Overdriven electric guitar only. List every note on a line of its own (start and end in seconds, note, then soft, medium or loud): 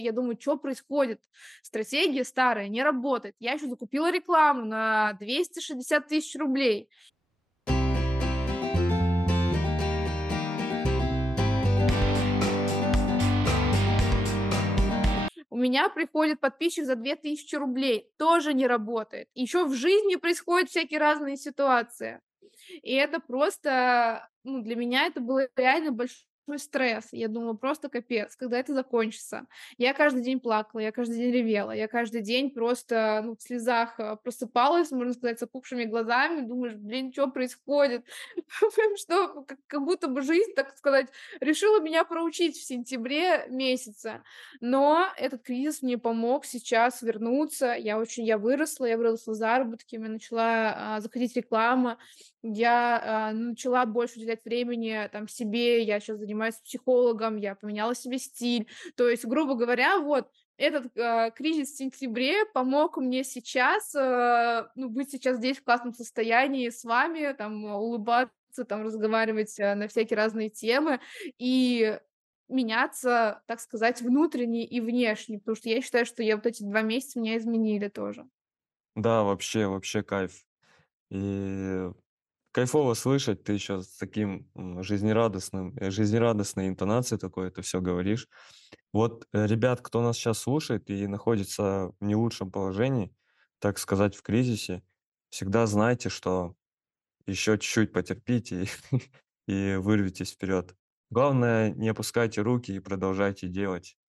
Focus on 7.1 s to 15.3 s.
11.88 13.19 G2 medium
11.88 13.19 D3 medium
11.88 13.21 G3 medium
11.88 13.20 B3 medium
11.88 13.19 D4 medium
11.88 13.19 G4 medium
13.20 13.44 G2 medium
13.20 13.45 D3 medium
13.20 13.46 G3 medium
13.20 13.46 B3 medium
13.20 13.45 D4 medium
13.20 13.48 G4 medium
13.45 13.71 G2 medium
13.45 13.72 D3 medium
13.45 13.71 G3 medium
13.45 13.72 B3 medium
13.45 13.72 D4 medium
13.45 13.73 G4 medium
13.72 15.02 G3 medium
13.72 15.04 A#3 medium
13.72 15.04 D#4 medium
13.72 15.05 G4 medium
15.04 15.28 G3 medium
15.04 15.28 A#3 medium
15.04 15.28 D#4 medium
15.04 15.28 G4 medium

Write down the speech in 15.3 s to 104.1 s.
У меня приходит подписчик за 2000 рублей. Тоже не работает. Еще в жизни происходят всякие разные ситуации. И это просто, ну, для меня это было реально большой стресс. Я думала, просто капец, когда это закончится. Я каждый день плакала, я каждый день ревела, я каждый день просто ну, в слезах э, просыпалась, можно сказать, с опухшими глазами, думаешь, блин, что происходит? Что, как будто бы жизнь, так сказать, решила меня проучить в сентябре месяце. Но этот кризис мне помог сейчас вернуться. Я очень, я выросла, я выросла в заработке, мне начала а, заходить реклама, я а, начала больше уделять времени там себе, я сейчас занимаюсь психологом, я поменяла себе стиль. То есть, грубо говоря, вот этот э, кризис в сентябре помог мне сейчас, э, ну, быть сейчас здесь в классном состоянии с вами, там, улыбаться, там, разговаривать э, на всякие разные темы и меняться, так сказать, внутренне и внешне, потому что я считаю, что я вот эти два месяца меня изменили тоже. Да, вообще, вообще кайф. И кайфово слышать, ты еще с таким жизнерадостным, э, жизнерадостной интонацией такой это все говоришь. Вот, э, ребят, кто нас сейчас слушает и находится в не лучшем положении, так сказать, в кризисе, всегда знайте, что еще чуть-чуть потерпите и, и вырвитесь вперед. Главное, не опускайте руки и продолжайте делать.